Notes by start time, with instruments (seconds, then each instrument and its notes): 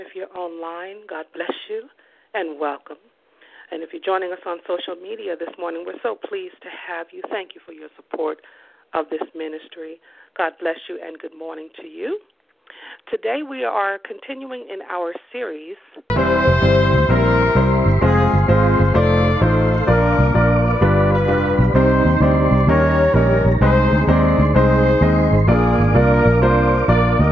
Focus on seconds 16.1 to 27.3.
Already playing: tonewheel organ E5
16.16 fingered electric bass E1, upright piano E3 G3 C4 E4 C5, horn section E4 G4 C5, tonewheel organ G4 C5 C6
16.47 fingered electric bass F1
16.61 fingered electric bass G1, upright piano G3 C4 E4 C5
16.93 fingered electric bass D2
17.09 fingered electric bass A#1, upright piano G3 C4 E4 C5, horn section E4 G4 A#4
17.55 fingered electric bass C2, upright piano G3 C4 E4 C5
17.86 fingered electric bass G1
18.01 fingered electric bass F1, upright piano G#3 C4 F4 C5, horn section C4 F4 G#4, tonewheel organ G#4 F5
18.33 fingered electric bass G1
18.48 fingered electric bass G#1, upright piano G#3 C4 F4 C5, horn section F4 G#4 C5
18.80 fingered electric bass G1
18.94 fingered electric bass F1, upright piano A3 D#4 F4 C5, tonewheel organ D#4 A4, horn section A4 D5
19.41 fingered electric bass A1, upright piano A3 D#4 F4 C5, horn section D#4 A4 C5
19.86 fingered electric bass A#1, upright piano A#2 A#3 D4 F4 D5, horn section D4 F4 A#4, tonewheel organ A#4 D5 D6
20.19 fingered electric bass C2
20.34 fingered electric bass A#1, upright piano A#3 D4 F4 D5, horn section A#4
20.66 horn section F4 B4 D5
20.81 fingered electric bass G1, upright piano G2 G3 D4 F4 B4, tonewheel organ G4 B5
21.12 horn section D4 F4 B4
21.27 fingered electric bass F1, upright piano G3 D4 F4 B4
21.58 fingered electric bass B1, horn section B4
21.74 fingered electric bass C2, upright piano C3 G3 C4 D#4 C5, horn section D#4 G4 C5, tonewheel organ D#4 C5 C6
22.05 fingered electric bass D#2
22.20 fingered electric bass D2, upright piano G3 C4 D#4 C5, horn section G4 D5
22.51 fingered electric bass C2
22.67 fingered electric bass D#2, upright piano D#3 G3 C#4 D#4 A#4, horn section G4 A#4 C#5, tonewheel organ C#5 A#5
23.14 fingered electric bass A#1, upright piano G3 C#4 D#4 C#5, horn section C#4 G4 A#4
23.45 fingered electric bass A#1
23.61 fingered electric bass C2, upright piano C3 G#3 C4 D#4 C5, horn section D#4 G#4 C5, tonewheel organ G#4 C5 C6
23.92 fingered electric bass D2
24.07 fingered electric bass D#2, upright piano G#3 C4 D#4 C5, horn section G#4 D5
24.38 fingered electric bass D2
24.54 fingered electric bass C2, upright piano G#3 C4 D#4 C5, horn section D#4 G#4 C5
25.01 fingered electric bass D#2, upright piano G#3 C4 D#4 D#5
25.31 fingered electric bass G#1
25.47 fingered electric bass A#1, upright piano A#2 A#3 D4 F4 D5, horn section D4 F4 G#4, tonewheel organ A#4 D5 F5 D6
25.78 fingered electric bass G#1
25.94 fingered electric bass C2, upright piano A#3 D4 F4 D5, horn section D4 F4 A#4
26.25 fingered electric bass A#1
26.41 fingered electric bass C2, upright piano A#3 D4 F4 C5, horn section F4 C5
26.88 fingered electric bass A#1, upright piano A#3 D4 F4 D5, horn section D5
27.19 fingered electric bass D2, horn section G4 A#4 D#5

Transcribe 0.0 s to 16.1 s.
If you're online, God bless you and welcome. And if you're joining us on social media this morning, we're so pleased to have you. Thank you for your support of this ministry. God bless you and good morning to you. Today we are continuing in our series,